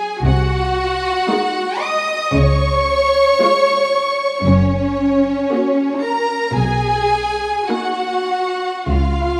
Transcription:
0.00 0.21 G#4 medium
0.00 0.24 G#5 medium
0.24 1.09 C2 medium
0.24 1.10 C3 medium
0.24 1.83 F#4 medium
0.24 1.80 F#5 medium
1.29 2.11 G#3 medium
1.29 2.11 D#4 medium
1.82 2.35 D#5 medium
1.82 2.36 D#6 medium
2.36 3.22 C#2 medium
2.36 3.22 C#3 medium
2.36 4.46 C#5 medium
2.36 4.46 C#6 medium
3.42 4.21 G#3 medium
3.42 4.21 F4 medium
4.45 5.31 F#1 medium
4.45 5.30 F#2 medium
4.45 6.00 C#4 medium
4.45 6.03 C#5 medium
5.50 6.31 A#3 soft
5.50 6.31 F#4 medium
6.03 6.56 A#4 medium
6.03 6.55 A#5 medium
6.56 7.47 B1 medium
6.56 7.48 B2 medium
6.56 7.69 G#4 medium
6.56 7.69 G#5 medium
7.68 8.60 A#3 soft
7.68 8.60 D#4 soft
7.68 8.87 F#4 medium
7.68 8.88 F#5 medium
8.89 9.39 C#2 medium
8.89 9.39 C#3 medium
8.89 9.39 F4 medium
8.89 9.39 F5 medium

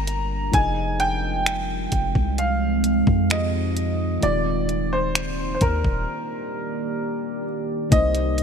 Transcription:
0.00 0.51 G1 loud
0.00 0.48 G3 medium
0.00 0.50 G3 medium
0.00 0.50 D4 medium
0.00 0.49 G4 medium
0.00 0.52 G4 medium
0.00 0.50 A#4 medium
0.00 0.53 A#4 medium
0.00 0.51 D5 medium
0.00 0.51 F5 medium
0.00 0.50 A#5 loud
0.07 closed hi-hat medium
0.51 1.88 F1 loud
0.51 3.25 F3 medium
0.51 4.19 F3 medium
0.51 4.19 G#3 medium
0.51 4.19 C4 medium
0.51 4.19 D#4 medium
0.51 3.27 D#4 medium
0.51 3.26 F4 medium
0.51 1.01 G#5 loud
0.51 kick loud
0.51 closed hi-hat medium
0.56 3.28 G#4 medium
0.56 3.28 D#5 medium
1.00 2.34 G5 loud
1.00 closed hi-hat medium
1.46 finger snap loud
1.46 closed hi-hat medium
1.92 2.14 F1 loud
1.92 kick medium
1.92 closed hi-hat medium
2.15 3.04 C2 medium
2.15 kick medium
2.38 3.27 F5 medium
2.38 closed hi-hat medium
2.84 closed hi-hat medium
3.07 4.19 F2 loud
3.07 kick medium
3.30 4.22 F3 soft
3.30 4.22 F4 soft
3.30 4.23 G4 soft
3.30 4.24 G#4 soft
3.30 4.26 D#5 medium
3.30 4.24 D#5 medium
3.30 finger snap loud
3.30 closed hi-hat medium
3.77 closed hi-hat medium
4.21 5.57 D#1 loud
4.21 7.87 D#3 medium
4.21 7.88 D#3 medium
4.21 7.88 A#3 medium
4.21 7.88 D#4 medium
4.21 7.88 F4 medium
4.21 7.88 G4 medium
4.21 7.88 D5 medium
4.21 4.94 D5 medium
4.21 closed hi-hat medium
4.25 7.89 G4 medium
4.25 7.90 D5 medium
4.69 closed hi-hat medium
4.93 5.53 C5 medium
5.15 finger snap loud
5.15 closed hi-hat medium
5.55 5.61 C5 medium
5.61 5.84 D#2 loud
5.61 7.42 A#4 medium
5.61 kick medium
5.61 closed hi-hat medium
5.84 6.07 D#1 loud
5.84 kick medium
7.90 8.43 C2 loud
7.90 8.43 C3 medium
7.90 8.43 C4 medium
7.90 8.43 D#4 medium
7.90 8.43 D#5 loud
7.90 kick loud
7.90 closed hi-hat medium
7.94 8.43 A#4 medium
7.94 8.43 C5 medium
8.15 closed hi-hat soft
8.38 closed hi-hat medium

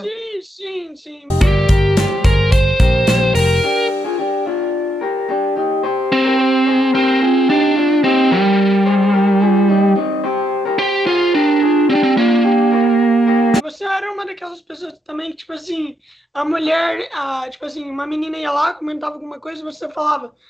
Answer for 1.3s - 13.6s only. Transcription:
1.30 1.42 D#4 medium
1.30 1.42 G4 medium
1.41 1.65 G1 loud
1.41 2.27 G4 medium
1.41 1.68 A#4 medium
1.41 1.69 D5 medium
1.41 kick medium
1.41 closed hi-hat medium
1.69 2.05 G1 medium
1.69 1.97 G4 medium
1.69 1.97 A#4 medium
1.69 kick medium
1.69 closed hi-hat medium
1.97 2.25 G4 medium
1.97 2.24 C5 medium
1.97 snare loud
1.97 closed hi-hat medium
2.24 2.72 G1 medium
2.24 2.77 G#4 medium
2.24 2.50 A#4 medium
2.24 2.77 C5 medium
2.24 kick medium
2.24 closed hi-hat medium
2.52 3.34 C5 medium
2.52 kick medium
2.52 closed hi-hat medium
2.80 3.03 A#1 medium
2.80 3.07 G4 medium
2.80 3.07 A#4 medium
2.80 kick medium
2.80 closed hi-hat medium
3.07 3.31 A#1 medium
3.07 3.35 G4 medium
3.07 3.35 C5 medium
3.07 snare loud
3.07 closed hi-hat medium
3.35 3.59 F1 medium
3.35 3.62 G4 medium
3.35 3.86 A#4 medium
3.35 3.63 A#4 medium
3.35 open hi-hat medium
3.63 4.02 D4 medium
3.63 4.02 G4 medium
4.05 4.19 F4 medium
4.05 4.18 G#4 medium
4.19 4.46 D4 medium
4.19 4.46 G4 medium
4.46 4.98 D4 medium
4.46 4.98 F4 medium
5.01 5.28 G4 medium
5.01 5.29 A#4 medium
5.29 5.57 D4 medium
5.29 5.55 G4 medium
5.56 5.84 D#4 medium
5.56 5.83 G4 medium
5.83 6.23 G4 medium
5.83 6.22 C5 loud
6.12 6.90 C4 loud
6.25 6.38 G4 medium
6.25 6.38 A#4 medium
6.38 6.66 G4 medium
6.38 6.65 C5 medium
6.66 6.94 G#4 medium
6.66 6.93 C5 medium
6.94 7.49 C4 loud
6.94 7.21 G4 medium
6.94 7.21 A#4 medium
7.21 7.49 F4 medium
7.21 7.48 G#4 medium
7.49 8.00 D4 loud
7.49 7.77 D#4 medium
7.49 7.76 G4 medium
7.76 8.04 D4 medium
7.76 8.03 F4 medium
8.04 8.32 C4 loud
8.04 8.31 D#4 medium
8.04 8.30 G4 medium
8.31 9.92 G3 medium
8.31 8.83 G4 medium
8.31 8.83 A#4 medium
8.86 9.14 G#4 medium
8.86 9.13 C5 medium
9.13 9.40 G4 medium
9.13 9.41 A#4 medium
9.41 9.69 F4 medium
9.41 9.68 G#4 medium
9.69 9.95 D#4 medium
9.69 9.96 G4 medium
9.96 10.24 C4 medium
9.96 10.24 D#4 medium
10.24 10.63 G4 medium
10.24 10.62 C5 loud
10.65 10.78 G4 medium
10.65 10.78 A#4 medium
10.79 11.06 G4 loud
10.79 11.07 G4 medium
10.79 11.05 C5 medium
11.06 11.32 F4 loud
11.06 11.34 G#4 medium
11.06 11.33 C5 medium
11.34 11.85 D4 medium
11.34 11.61 G4 medium
11.34 11.61 A#4 medium
11.62 11.89 F4 medium
11.62 11.89 G#4 medium
11.89 11.95 C4 loud
11.89 12.16 D4 medium
11.89 12.16 G4 medium
11.95 12.02 D4 medium
12.03 12.17 C4 loud
12.17 13.61 A#3 medium
12.17 12.44 D4 medium
12.17 12.44 F4 medium
12.44 12.72 D4 medium
12.44 12.72 G4 loud
12.72 13.24 G4 medium
12.72 13.23 A#4 medium
13.27 13.53 G4 medium
13.27 13.54 A#4 medium
13.54 13.61 D4 medium
13.54 13.61 G4 medium
13.54 snare medium

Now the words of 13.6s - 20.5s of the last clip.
Você era uma daquelas pessoas também que, tipo assim, a mulher, a, tipo assim, uma menina ia lá, comentava alguma coisa e você falava,